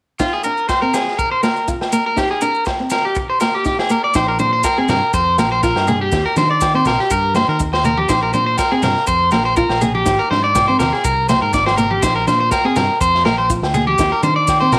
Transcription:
0.19 D#4 F4, kick, snare, low agogo, maracas
0.33 G#4
0.44 D4 A#4, maracas
0.57 maracas
0.69 C5, kick, snare, low agogo, maracas
0.82 C4 A#4
0.94 G#4, snare, low agogo, maracas
1.08 snare
1.19 A#4, kick, maracas
1.31 C5
1.43 A#3 A#4, snare, low agogo, maracas
1.56 maracas
1.68 F4, kick, maracas
1.81 snare, low agogo
1.92 A#3 A#4, maracas
2.06 A#4
2.16 D#4 G4, kick, snare, low agogo, maracas
2.31 G#4
2.41 D4 A#4, maracas
2.54 maracas
2.65 muted clean electric guitar stroke, kick, snare, low agogo, maracas
2.80 C4
2.90 A#4, snare, low agogo, maracas
3.05 G4
3.15 muted clean electric guitar stroke, kick, maracas
3.30 C5
3.40 A#3 A#4, snare, low agogo, maracas
3.55 G4
3.65 D#4 G4, kick, snare, maracas
3.79 G#4, snare, low agogo
3.89 A#3 A#4, maracas
4.04 D5
4.14 A#1 D#4 C5, kick, snare, low agogo, maracas
4.28 A#4
4.39 A#2 D4 C5, high conga, maracas
4.53 C5
4.63 A#4, kick, snare, low agogo, maracas
4.78 C4 G#4
4.88 G2 A#4, snare, low conga, low agogo, maracas
5.13 F2 C5, kick, maracas
5.38 A#1 A#3 A#4, snare, high conga, low agogo, maracas
5.52 C5
5.63 F4 A#4, kick, snare, maracas
5.75 G2, snare, low agogo
5.87 A#3 G#4, low conga, maracas
6.01 G4
6.12 D#2 D#4, kick, snare, low agogo, maracas
6.26 A#4
6.36 D#3 D4 C5, snare, high conga, maracas
6.51 D5
6.61 kick, snare, low agogo, maracas
6.74 C4 C5
6.85 A#1 A#4, snare, low conga, low agogo, maracas
7.00 G4, snare
7.10 G2 A#4, kick, maracas
7.35 A#3 C5, snare, high conga, low agogo, maracas
7.48 D#3 A#4
7.59 D#2 D#4, kick, maracas
7.73 C5, snare, low agogo
7.84 A#3 A#4, low conga, maracas
7.97 G4, high conga
8.09 A#1 D#4 C5, kick, snare, low agogo, maracas
8.23 A#4
8.33 A#2 D4 C5, high conga, maracas
8.46 C5
8.57 A#4, kick, snare, low agogo, maracas
8.71 C4 G#4
8.82 G2 A#4, snare, low conga, low agogo, maracas
8.96 snare
9.07 F2 C5, kick, maracas
9.31 A#1 A#3 A#4, snare, high conga, low agogo, maracas
9.45 C5
9.56 F4 A#4, kick, maracas
9.69 A#1, snare, low agogo
9.81 A#3 G#4, low conga, maracas
9.95 G4, high conga
10.06 G#1 D#4, kick, snare, low agogo, maracas
10.19 A#4
10.31 G#2 D4 C5, snare, high conga
10.44 D5
10.55 kick, snare, low conga, low agogo, maracas
10.68 C4 C5, high conga
10.79 D#2 A#4, snare, low conga, low agogo, maracas
10.93 G#4, snare
11.04 C2 A#4, kick, maracas
11.29 A#3 C5, snare, high conga, low conga, low agogo, maracas
11.42 G#2 A#4
11.53 G#1 D#4 D5, kick, snare, maracas
11.66 C5, snare, high conga, low agogo
11.77 A#3 A#4, low conga, maracas
11.91 G4, high conga
12.02 A#1 D#4 C5, kick, snare, low agogo, maracas
12.16 A#4
12.27 A#2 D4 C5, snare, high conga, maracas
12.40 C5
12.51 A#4, kick, snare, low agogo, maracas
12.65 C4 G#4
12.76 G2 A#4, snare, low conga, low agogo, maracas
13.01 F2 C5, kick, maracas
13.15 snare
13.25 A#1 A#3 A#4, snare, high conga, low agogo
13.38 C5
13.50 F4, kick, maracas
13.62 D2, snare, low agogo
13.74 A#3 G#4, low conga, maracas
13.87 G4, high conga
13.98 D#2 D#4, kick, snare, low agogo, maracas
14.12 A#4
14.23 D#3 D4 C5, high conga, maracas
14.36 D5
14.47 kick, snare, low agogo, maracas
14.60 C4 C5
14.72 A#1 A#4, snare, low conga, low agogo, maracas

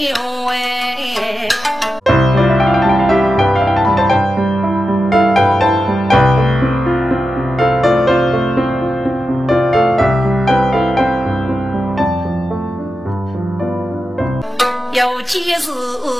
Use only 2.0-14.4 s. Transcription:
2.06 C2 E4 C5
2.34 G3 D5
2.39 F4
2.50 E5
2.60 E4 G5
2.67 F5
2.74 G5
2.82 G3 A5
2.89 G5
2.99 F5
3.09 E4 G4 E5
3.37 G2 B4 G5
3.56 F5
3.62 E4
3.67 G5
3.76 A5
3.85 G3 B5
3.97 C5 A5
4.10 G2 C5 G5
4.37 G3
4.63 E4
4.88 G3
5.12 E4 A4 F5
5.36 G2 B4 G5
5.61 E4 C5 A5
5.88 G3
6.10 C2 B4 G5
6.38 A3
6.62 C4
6.86 F4
7.11 C4
7.37 C3
7.59 C4 A4 F5
7.83 A3 F4 D5
8.07 C3 F4 C5
8.33 A3
8.57 C4
8.82 F4
9.05 C4
9.29 C3
9.49 C4 F4 D5
9.73 A3 A4 F5
9.98 C2 G4 E5
10.25 G3
10.47 C4 B4 G5
10.73 E4 A4 F5
10.97 C4 C5 G5
11.25 G2
11.49 C4
11.74 G3
11.97 F2 D5 A5
12.25 F3
12.51 A3
12.78 D4
13.05 G2
13.35 F3
13.60 B3 F4 D5
13.91 D4
14.18 C2 C3 E4 C5

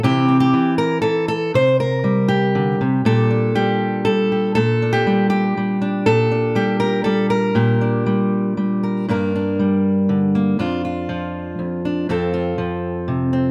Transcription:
0.03 C3 E3 C4 E4 G4
0.28 C4
0.40 G4
0.53 E3
0.78 A#4
1.02 E3 A4
1.28 A4
1.54 C3 C5
1.80 A#4
2.04 G3
2.28 G4
2.55 D3
2.81 C3
3.05 A#2 G3 D4 G4 A4
3.30 D4
3.55 G3 G4
4.05 G3 A4
4.32 G4
4.55 A#2 A4
4.82 D4
4.93 G4
5.07 G3
5.30 G4
5.57 G3
5.82 D4
6.06 A#2 A4
6.31 D4
6.55 G3 G4
6.80 A#4
7.04 G3 A4
7.30 A#4
7.55 A#2 G4
7.81 D4
8.06 G3
8.57 G3
8.83 A#4
9.09 G2 A#3 D4 A#4
9.35 D4
9.59 G3
10.09 D3
10.35 A#3
10.59 F2 D4 F4
10.85 F4
11.09 F3
11.59 F2
11.85 D4
12.09 F2 C4 F4 A4
12.34 F4
12.58 F3
13.08 C3
13.33 C4

